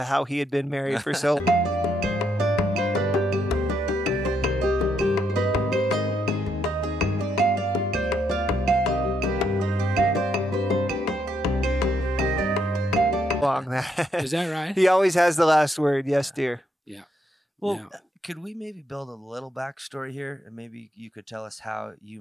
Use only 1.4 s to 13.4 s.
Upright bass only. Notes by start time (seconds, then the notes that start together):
Already playing: F2
2.03 G#2
2.58 G2
3.50 D2
4.06 C2
4.98 G2
5.54 G#2
6.46 D#2
7.02 G2
7.93 D2
8.48 C2
9.42 G2
9.97 G2
10.89 D2
11.45 C2
12.38 G2
12.93 D2